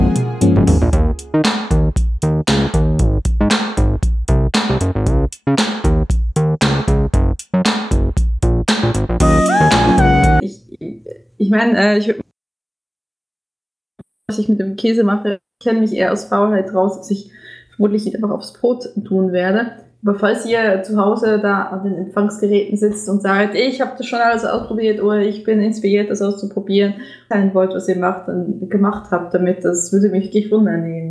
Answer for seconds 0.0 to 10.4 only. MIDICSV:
0, 0, Header, 1, 6, 480
1, 0, Start_track
1, 0, Tempo, 517241
1, 861, Time_signature, 4, 2, 24, 8
1, 9651, End_track
2, 0, Start_track
2, 0, Title_t, "Analog synth lead"
2, 0, Program_c, 0, 81
2, 0, Note_on_c, 0, 78, 91
2, 391, Note_off_c, 0, 78, 0
2, 8557, Note_on_c, 0, 75, 109
2, 8773, Note_off_c, 0, 75, 0
2, 8797, Note_on_c, 0, 80, 119
2, 9236, Note_off_c, 0, 80, 0
2, 9268, Note_on_c, 0, 78, 117
2, 9651, Note_off_c, 0, 78, 0
2, 9651, End_track
3, 0, Start_track
3, 0, Title_t, "FM electric piano"
3, 0, Program_c, 1, 5
3, 0, Note_on_c, 1, 53, 97
3, 0, Note_on_c, 1, 56, 98
3, 0, Note_on_c, 1, 58, 94
3, 0, Note_on_c, 1, 60, 106
3, 142, Note_off_c, 1, 53, 0
3, 143, Note_off_c, 1, 56, 0
3, 143, Note_off_c, 1, 58, 0
3, 145, Note_off_c, 1, 60, 0
3, 381, Note_on_c, 1, 53, 101
3, 384, Note_on_c, 1, 56, 88
3, 387, Note_on_c, 1, 58, 85
3, 389, Note_on_c, 1, 61, 102
3, 674, Note_off_c, 1, 53, 0
3, 675, Note_off_c, 1, 56, 0
3, 677, Note_off_c, 1, 58, 0
3, 678, Note_off_c, 1, 61, 0
3, 8540, Note_on_c, 1, 54, 73
3, 8542, Note_on_c, 1, 58, 68
3, 8545, Note_on_c, 1, 61, 71
3, 8547, Note_on_c, 1, 65, 85
3, 8914, Note_off_c, 1, 54, 0
3, 8915, Note_off_c, 1, 58, 0
3, 8917, Note_off_c, 1, 61, 0
3, 8918, Note_off_c, 1, 65, 0
3, 9152, Note_on_c, 1, 54, 84
3, 9155, Note_on_c, 1, 58, 79
3, 9157, Note_on_c, 1, 61, 74
3, 9159, Note_on_c, 1, 65, 93
3, 9499, Note_off_c, 1, 54, 0
3, 9500, Note_off_c, 1, 58, 0
3, 9501, Note_off_c, 1, 61, 0
3, 9502, Note_off_c, 1, 65, 0
3, 9651, End_track
4, 0, Start_track
4, 0, Title_t, "Analog synth pad"
4, 0, Program_c, 2, 89
4, 0, Note_on_c, 2, 49, 78
4, 0, Note_on_c, 2, 53, 69
4, 0, Note_on_c, 2, 56, 72
4, 0, Note_on_c, 2, 58, 71
4, 0, Note_on_c, 2, 68, 89
4, 820, Note_off_c, 2, 56, 0
4, 822, Note_off_c, 2, 49, 0
4, 841, Note_off_c, 2, 53, 0
4, 841, Note_off_c, 2, 58, 0
4, 842, Note_off_c, 2, 68, 0
4, 8541, Note_on_c, 2, 63, 76
4, 8542, Note_on_c, 2, 54, 73
4, 8543, Note_on_c, 2, 49, 77
4, 8543, Note_on_c, 2, 58, 79
4, 9651, Note_off_c, 2, 49, 0
4, 9651, Note_off_c, 2, 54, 0
4, 9651, Note_off_c, 2, 58, 0
4, 9651, Note_off_c, 2, 63, 0
4, 9651, End_track
5, 0, Start_track
5, 0, Title_t, "Analog synth bass"
5, 0, Program_c, 3, 38
5, 524, Note_on_c, 3, 30, 104
5, 597, Note_off_c, 3, 30, 0
5, 627, Note_on_c, 3, 32, 97
5, 721, Note_off_c, 3, 32, 0
5, 757, Note_on_c, 3, 34, 105
5, 832, Note_off_c, 3, 34, 0
5, 863, Note_on_c, 3, 39, 105
5, 1035, Note_off_c, 3, 39, 0
5, 1242, Note_on_c, 3, 51, 92
5, 1316, Note_off_c, 3, 51, 0
5, 1585, Note_on_c, 3, 39, 89
5, 1755, Note_off_c, 3, 39, 0
5, 2068, Note_on_c, 3, 39, 86
5, 2238, Note_off_c, 3, 39, 0
5, 2307, Note_on_c, 3, 37, 99
5, 2477, Note_off_c, 3, 37, 0
5, 2542, Note_on_c, 3, 39, 86
5, 2782, Note_on_c, 3, 32, 101
5, 2796, Note_off_c, 3, 39, 0
5, 2954, Note_off_c, 3, 32, 0
5, 3160, Note_on_c, 3, 44, 93
5, 3234, Note_off_c, 3, 44, 0
5, 3500, Note_on_c, 3, 32, 90
5, 3672, Note_off_c, 3, 32, 0
5, 3978, Note_on_c, 3, 36, 90
5, 4151, Note_off_c, 3, 36, 0
5, 4356, Note_on_c, 3, 36, 94
5, 4432, Note_off_c, 3, 36, 0
5, 4461, Note_on_c, 3, 30, 89
5, 4558, Note_off_c, 3, 30, 0
5, 4596, Note_on_c, 3, 32, 93
5, 4700, Note_on_c, 3, 37, 105
5, 4714, Note_off_c, 3, 32, 0
5, 4873, Note_off_c, 3, 37, 0
5, 5075, Note_on_c, 3, 49, 92
5, 5151, Note_off_c, 3, 49, 0
5, 5423, Note_on_c, 3, 39, 90
5, 5594, Note_off_c, 3, 39, 0
5, 5904, Note_on_c, 3, 39, 81
5, 6075, Note_off_c, 3, 39, 0
5, 6144, Note_on_c, 3, 37, 91
5, 6315, Note_off_c, 3, 37, 0
5, 6382, Note_on_c, 3, 37, 97
5, 6554, Note_off_c, 3, 37, 0
5, 6624, Note_on_c, 3, 30, 103
5, 6795, Note_off_c, 3, 30, 0
5, 6993, Note_on_c, 3, 42, 90
5, 7070, Note_off_c, 3, 42, 0
5, 7343, Note_on_c, 3, 30, 80
5, 7514, Note_off_c, 3, 30, 0
5, 7823, Note_on_c, 3, 34, 78
5, 7995, Note_off_c, 3, 34, 0
5, 8195, Note_on_c, 3, 34, 91
5, 8271, Note_off_c, 3, 34, 0
5, 8301, Note_on_c, 3, 32, 93
5, 8398, Note_off_c, 3, 32, 0
5, 8436, Note_on_c, 3, 34, 95
5, 8512, Note_off_c, 3, 34, 0
5, 8542, Note_on_c, 3, 39, 112
5, 8714, Note_off_c, 3, 39, 0
5, 8913, Note_on_c, 3, 39, 109
5, 8990, Note_off_c, 3, 39, 0
5, 9021, Note_on_c, 3, 34, 105
5, 9193, Note_off_c, 3, 34, 0
5, 9261, Note_on_c, 3, 37, 90
5, 9498, Note_on_c, 3, 39, 104
5, 9512, Note_off_c, 3, 37, 0
5, 9651, Note_off_c, 3, 39, 0
5, 9651, End_track
6, 0, Start_track
6, 0, Title_t, "Drums"
6, 144, Note_on_c, 9, 42, 73
6, 147, Note_on_c, 9, 47, 82
6, 237, Note_off_c, 9, 42, 0
6, 240, Note_off_c, 9, 47, 0
6, 383, Note_on_c, 9, 42, 87
6, 387, Note_on_c, 9, 45, 101
6, 476, Note_off_c, 9, 42, 0
6, 480, Note_off_c, 9, 45, 0
6, 520, Note_on_c, 9, 45, 86
6, 612, Note_off_c, 9, 45, 0
6, 625, Note_on_c, 9, 43, 121
6, 626, Note_on_c, 9, 46, 79
6, 718, Note_off_c, 9, 43, 0
6, 719, Note_off_c, 9, 46, 0
6, 757, Note_on_c, 9, 43, 97
6, 850, Note_off_c, 9, 43, 0
6, 863, Note_on_c, 9, 42, 76
6, 864, Note_on_c, 9, 36, 98
6, 955, Note_off_c, 9, 42, 0
6, 957, Note_off_c, 9, 36, 0
6, 1103, Note_on_c, 9, 42, 72
6, 1196, Note_off_c, 9, 42, 0
6, 1342, Note_on_c, 9, 38, 98
6, 1345, Note_on_c, 9, 42, 80
6, 1349, Note_on_c, 9, 39, 81
6, 1435, Note_off_c, 9, 38, 0
6, 1437, Note_off_c, 9, 42, 0
6, 1442, Note_off_c, 9, 39, 0
6, 1584, Note_on_c, 9, 36, 90
6, 1587, Note_on_c, 9, 42, 72
6, 1677, Note_off_c, 9, 36, 0
6, 1680, Note_off_c, 9, 42, 0
6, 1821, Note_on_c, 9, 36, 96
6, 1828, Note_on_c, 9, 42, 79
6, 1914, Note_off_c, 9, 36, 0
6, 1920, Note_off_c, 9, 42, 0
6, 2060, Note_on_c, 9, 42, 64
6, 2153, Note_off_c, 9, 42, 0
6, 2298, Note_on_c, 9, 42, 86
6, 2301, Note_on_c, 9, 38, 105
6, 2308, Note_on_c, 9, 39, 80
6, 2390, Note_off_c, 9, 42, 0
6, 2394, Note_off_c, 9, 38, 0
6, 2401, Note_off_c, 9, 39, 0
6, 2541, Note_on_c, 9, 36, 83
6, 2541, Note_on_c, 9, 42, 74
6, 2634, Note_off_c, 9, 36, 0
6, 2634, Note_off_c, 9, 42, 0
6, 2776, Note_on_c, 9, 42, 72
6, 2781, Note_on_c, 9, 36, 106
6, 2869, Note_off_c, 9, 42, 0
6, 2874, Note_off_c, 9, 36, 0
6, 3016, Note_on_c, 9, 42, 75
6, 3019, Note_on_c, 9, 36, 88
6, 3109, Note_off_c, 9, 42, 0
6, 3112, Note_off_c, 9, 36, 0
6, 3256, Note_on_c, 9, 38, 96
6, 3258, Note_on_c, 9, 42, 82
6, 3262, Note_on_c, 9, 39, 80
6, 3348, Note_off_c, 9, 38, 0
6, 3351, Note_off_c, 9, 42, 0
6, 3355, Note_off_c, 9, 39, 0
6, 3501, Note_on_c, 9, 36, 89
6, 3502, Note_on_c, 9, 42, 74
6, 3594, Note_off_c, 9, 36, 0
6, 3595, Note_off_c, 9, 42, 0
6, 3737, Note_on_c, 9, 36, 94
6, 3740, Note_on_c, 9, 42, 77
6, 3830, Note_off_c, 9, 36, 0
6, 3833, Note_off_c, 9, 42, 0
6, 3971, Note_on_c, 9, 42, 62
6, 3979, Note_on_c, 9, 36, 90
6, 4064, Note_off_c, 9, 42, 0
6, 4072, Note_off_c, 9, 36, 0
6, 4215, Note_on_c, 9, 42, 83
6, 4219, Note_on_c, 9, 38, 107
6, 4225, Note_on_c, 9, 39, 86
6, 4308, Note_off_c, 9, 42, 0
6, 4311, Note_off_c, 9, 38, 0
6, 4318, Note_off_c, 9, 39, 0
6, 4461, Note_on_c, 9, 42, 69
6, 4554, Note_off_c, 9, 42, 0
6, 4701, Note_on_c, 9, 36, 104
6, 4701, Note_on_c, 9, 42, 76
6, 4794, Note_off_c, 9, 36, 0
6, 4794, Note_off_c, 9, 42, 0
6, 4941, Note_on_c, 9, 42, 74
6, 5034, Note_off_c, 9, 42, 0
6, 5181, Note_on_c, 9, 38, 94
6, 5183, Note_on_c, 9, 42, 88
6, 5187, Note_on_c, 9, 39, 77
6, 5273, Note_off_c, 9, 38, 0
6, 5276, Note_off_c, 9, 42, 0
6, 5280, Note_off_c, 9, 39, 0
6, 5422, Note_on_c, 9, 36, 88
6, 5425, Note_on_c, 9, 42, 74
6, 5515, Note_off_c, 9, 36, 0
6, 5518, Note_off_c, 9, 42, 0
6, 5659, Note_on_c, 9, 36, 97
6, 5667, Note_on_c, 9, 42, 80
6, 5752, Note_off_c, 9, 36, 0
6, 5759, Note_off_c, 9, 42, 0
6, 5902, Note_on_c, 9, 42, 63
6, 5995, Note_off_c, 9, 42, 0
6, 6138, Note_on_c, 9, 42, 78
6, 6142, Note_on_c, 9, 38, 103
6, 6149, Note_on_c, 9, 39, 83
6, 6231, Note_off_c, 9, 42, 0
6, 6235, Note_off_c, 9, 38, 0
6, 6242, Note_off_c, 9, 39, 0
6, 6382, Note_on_c, 9, 36, 86
6, 6385, Note_on_c, 9, 42, 69
6, 6475, Note_off_c, 9, 36, 0
6, 6478, Note_off_c, 9, 42, 0
6, 6623, Note_on_c, 9, 36, 106
6, 6623, Note_on_c, 9, 42, 74
6, 6715, Note_off_c, 9, 36, 0
6, 6716, Note_off_c, 9, 42, 0
6, 6861, Note_on_c, 9, 42, 76
6, 6954, Note_off_c, 9, 42, 0
6, 7104, Note_on_c, 9, 38, 98
6, 7107, Note_on_c, 9, 42, 81
6, 7111, Note_on_c, 9, 39, 80
6, 7197, Note_off_c, 9, 38, 0
6, 7199, Note_off_c, 9, 42, 0
6, 7204, Note_off_c, 9, 39, 0
6, 7342, Note_on_c, 9, 36, 89
6, 7346, Note_on_c, 9, 42, 82
6, 7435, Note_off_c, 9, 36, 0
6, 7439, Note_off_c, 9, 42, 0
6, 7580, Note_on_c, 9, 36, 99
6, 7586, Note_on_c, 9, 42, 79
6, 7673, Note_off_c, 9, 36, 0
6, 7679, Note_off_c, 9, 42, 0
6, 7818, Note_on_c, 9, 42, 62
6, 7821, Note_on_c, 9, 36, 91
6, 7911, Note_off_c, 9, 42, 0
6, 7914, Note_off_c, 9, 36, 0
6, 8057, Note_on_c, 9, 42, 80
6, 8061, Note_on_c, 9, 38, 106
6, 8067, Note_on_c, 9, 39, 80
6, 8150, Note_off_c, 9, 42, 0
6, 8154, Note_off_c, 9, 38, 0
6, 8160, Note_off_c, 9, 39, 0
6, 8301, Note_on_c, 9, 42, 68
6, 8394, Note_off_c, 9, 42, 0
6, 8539, Note_on_c, 9, 42, 87
6, 8540, Note_on_c, 9, 49, 108
6, 8541, Note_on_c, 9, 36, 115
6, 8632, Note_off_c, 9, 42, 0
6, 8632, Note_off_c, 9, 49, 0
6, 8633, Note_off_c, 9, 36, 0
6, 8778, Note_on_c, 9, 42, 88
6, 8871, Note_off_c, 9, 42, 0
6, 9016, Note_on_c, 9, 38, 107
6, 9018, Note_on_c, 9, 42, 95
6, 9023, Note_on_c, 9, 39, 92
6, 9109, Note_off_c, 9, 38, 0
6, 9111, Note_off_c, 9, 42, 0
6, 9115, Note_off_c, 9, 39, 0
6, 9260, Note_on_c, 9, 36, 95
6, 9262, Note_on_c, 9, 42, 82
6, 9353, Note_off_c, 9, 36, 0
6, 9354, Note_off_c, 9, 42, 0
6, 9497, Note_on_c, 9, 36, 107
6, 9500, Note_on_c, 9, 42, 92
6, 9590, Note_off_c, 9, 36, 0
6, 9592, Note_off_c, 9, 42, 0
6, 9651, End_track
0, 0, End_of_file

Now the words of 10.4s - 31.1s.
Ich, ich meine, äh, ich was ich mit dem Käse mache, kenne mich eher aus Faulheit raus, dass ich vermutlich einfach aufs Brot tun werde. Aber falls ihr zu Hause da an den Empfangsgeräten sitzt und sagt, ich habe das schon alles ausprobiert oder ich bin inspiriert, das auszuprobieren, teilen wollt, was ihr macht, dann gemacht habt damit, das würde mich wirklich wundern nehmen,